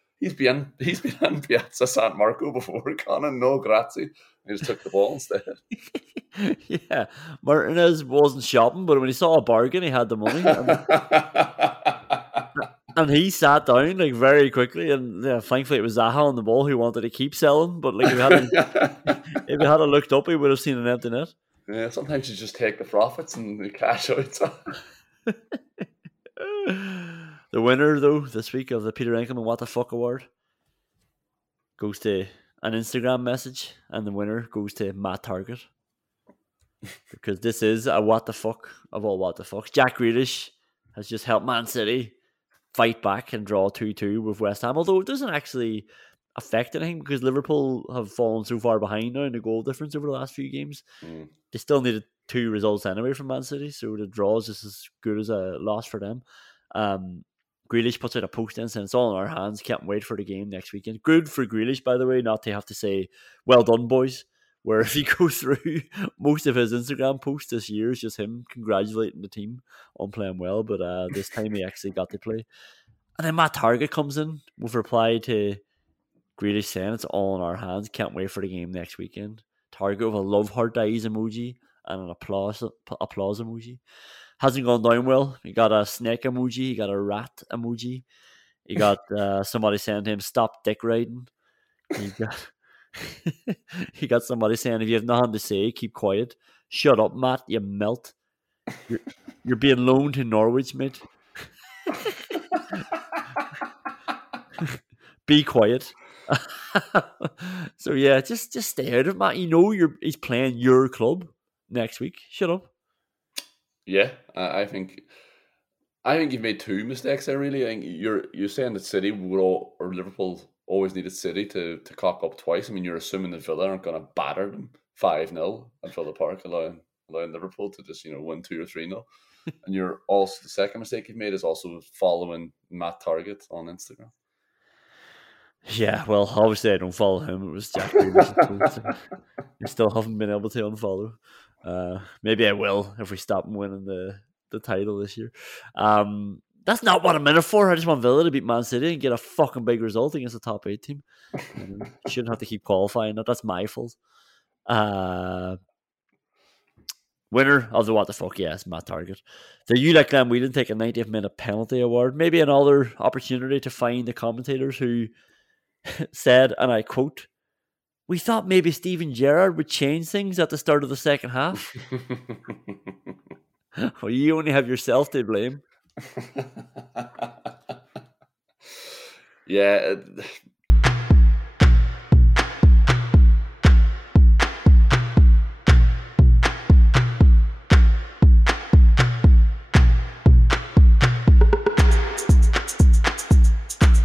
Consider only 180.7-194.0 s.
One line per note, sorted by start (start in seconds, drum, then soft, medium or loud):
180.85 clap medium
180.85 mid tom medium
181.11 kick loud
181.61 kick loud
181.61 clap medium
181.61 mid tom medium
182.12 kick loud
182.12 mid tom medium
182.38 clap medium
182.63 kick loud
182.88 clap medium
182.88 mid tom medium
183.14 kick loud
183.65 kick loud
183.65 clap medium
184.16 kick loud
184.41 clap medium
184.66 kick loud
184.92 clap medium
184.92 mid tom medium
185.17 kick loud
185.68 kick loud
185.68 clap medium
185.68 mid tom medium
186.19 kick loud
186.19 mid tom medium
186.44 clap medium
186.70 kick loud
186.95 clap medium
186.95 mid tom medium
187.21 kick loud
187.72 kick loud
187.72 clap medium
188.22 kick loud
188.48 clap medium
188.73 kick loud
188.99 clap medium
188.99 mid tom medium
189.24 kick loud
189.75 kick loud
189.75 clap medium
189.75 mid tom medium
190.26 kick loud
190.26 mid tom medium
190.51 clap medium
190.77 kick loud
191.02 clap medium
191.02 mid tom medium
191.28 kick loud
191.41 cross-stick medium
191.53 cross-stick medium
191.66 cross-stick medium
191.78 kick loud
191.78 clap medium
191.78 cabasa medium
191.92 cabasa soft
192.18 cabasa medium
192.29 kick medium
192.29 cabasa medium
192.43 cabasa soft
192.55 clap medium
192.68 cabasa medium
192.80 kick loud
192.80 cabasa medium
192.94 cabasa soft
193.06 clap medium
193.18 cabasa medium
193.31 kick medium
193.31 cabasa medium
193.44 cabasa soft
193.70 cabasa medium
193.82 kick loud
193.82 clap medium
193.82 cabasa medium
193.95 cabasa soft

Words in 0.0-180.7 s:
he's been he's been on Piazza San Marco before. Conan, no grazie. He just took the ball instead. yeah, Martinez wasn't shopping, but when he saw a bargain, he had the money. and he sat down like very quickly, and yeah, thankfully it was Zaha on the ball who wanted to keep selling. But like if he had if he had looked up, he would have seen an empty net. Yeah, sometimes you just take the profits and the cash out. the winner, though, this week of the Peter Enckelman What the Fuck Award goes to an Instagram message, and the winner goes to Matt Targett. because this is a what the fuck of all what the fucks. Jack Grealish has just helped Man City fight back and draw 2 2 with West Ham, although it doesn't actually affect anything because Liverpool have fallen so far behind now in the goal difference over the last few games. Mm. They still needed two results anyway from Man City, so the draw is just as good as a loss for them. Um, Grealish puts out a post in saying it's all in our hands. Can't wait for the game next weekend. Good for Grealish, by the way, not to have to say, well done, boys. Where if you go through most of his Instagram posts this year, is just him congratulating the team on playing well. But uh, this time he actually got to play. And then Matt Targett comes in with reply to Grealish saying it's all in our hands. Can't wait for the game next weekend. Targett with a love heart eyes emoji and an applause applause emoji hasn't gone down well. He got a snake emoji, he got a rat emoji, he got uh, somebody saying to him, "Stop dick riding." He got he got somebody saying, "If you have nothing to say, keep quiet." Shut up, Matt. You melt. You're, you're being loaned to Norwich, mate. Be quiet. so yeah, just just stay out of Matt. You know you're he's playing your club next week. Shut up. Yeah, I think I think you've made two mistakes there. Really, I think you're you're saying that City would all, or Liverpool always needed City to to cock up twice. I mean, you're assuming that Villa aren't going to batter them five 0 at Villa Park, allowing allowing Liverpool to just you know win two or three 0 And you're also the second mistake you've made is also following Matt Targett on Instagram. Yeah, well, obviously I don't follow him. It was Jack. I still haven't been able to unfollow. Uh, maybe I will if we stop winning the, the title this year. Um, that's not what I'm in it for. I just want Villa to beat Man City and get a fucking big result against the top eight team. shouldn't have to keep qualifying. That that's my fault. Uh, winner of the what the fuck? Yes, my Targett. The you like them? We didn't take a 90th minute penalty award. Maybe another opportunity to find the commentators who said, and I quote, we thought maybe Steven Gerrard would change things at the start of the second half. well, you only have yourself to blame. yeah, it,